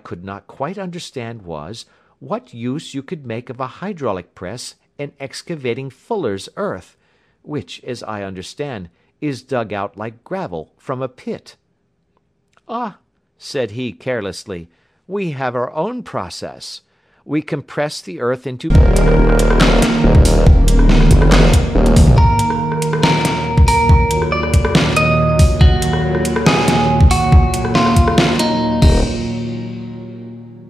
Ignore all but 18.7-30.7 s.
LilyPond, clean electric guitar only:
\new Staff \with { instrumentName = "Clean electric guitar" } { \time 4/4 \key ees \minor \tempo 4 = 140 r1 | r1 | bes'2 bes'4. bes'8~ | bes'4 d''4. ees''4. |
ges'2 aes'4. ges'8~ | ges'4 f'4. ees'4 ees'8 | r1 | }